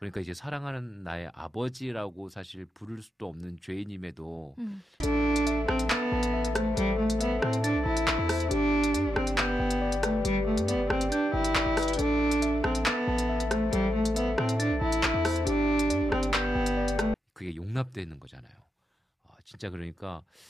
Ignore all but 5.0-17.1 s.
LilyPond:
<<
  \new Staff \with { instrumentName = "Tine electric piano" } { \time 4/4 \key a \minor \tempo 4 = 138 a'4 e''8 a''8 a'''8 a''8 e''8 c''8 | a'4 e''8 a''8 a'''8 a''8 e''8 c''8 | g'4 d''8 g''8 g'''8 g''8 d''8 b'8 | g'4 d''8 g''8 g'''8 g''8 d''8 b'8 |
a'4 e''8 a''8 a'''8 a''8 e''8 c''8 | a'4 e''8 a''8 a'''8 a''8 e''8 c''8 | g'4 d''8 g''8 g'''8 g''8 d''8 b'8 | }
  \new Staff \with { instrumentName = "Cello" } { \time 4/4 \key a \minor d'4. c'8 b4. a8 | g8 a8 b8 c'8 d'8 e'4. | d'4. c'8 b4. a8 | g8 a8 b8 c'8 d'8 e'4. |
d'4. c'8 b4. a8 | g8 a8 b8 c'8 d'8 e'4. | d'4. c'8 b4. a8 | }
  \new Staff \with { instrumentName = "808-style bass" } { \clef bass \time 4/4 \key a \minor a,,4. a,,8 r8 a,,4. | a,,4. a,8. b,,16 a,,8 a,,16 e,8. | g,,4 g,16 g,,16 g,,4 g,,4. | g,,8. g,16. g,,16. g,,8 r8 g,,8 g,,16 g,,8. |
a,,4. a,,8 r8 a,,4. | a,,4. a,8. b,,16 a,,8 a,,16 e,8. | g,,4 g,16 g,,16 g,,4 g,,4. | }
  \new DrumStaff \with { instrumentName = "Drums" } \drummode { \time 4/4 hh8. hh16 hh8 ss16 hh16 hc8. hh16 r16 hh16 <hh ss>8 | hh8. hh16 hh8 ss16 hh16 hh8. hh16 hc8 <hh hho ss>16 hh16 | hh8. hh16 hh8 ss16 hh16 hc8. hh16 r16 hh16 <hh ss>8 | hh8. hh16 hh8 ss16 hh16 hh8. hh16 hc8 <hh hho ss>32 hh32 hh32 hh32 |
hh8. hh16 hh8 ss16 hh16 hc8. hh16 r16 hh16 <hh ss>8 | hh8. hh16 hh8 ss16 hh16 hh8. hh16 hc8 <hh hho ss>16 hh16 | hh8. hh16 hh8 ss16 hh16 hc8. hh16 r16 hh16 <hh ss>8 | }
>>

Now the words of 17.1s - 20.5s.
그게 용납되는 거잖아요. 아, 진짜 그러니까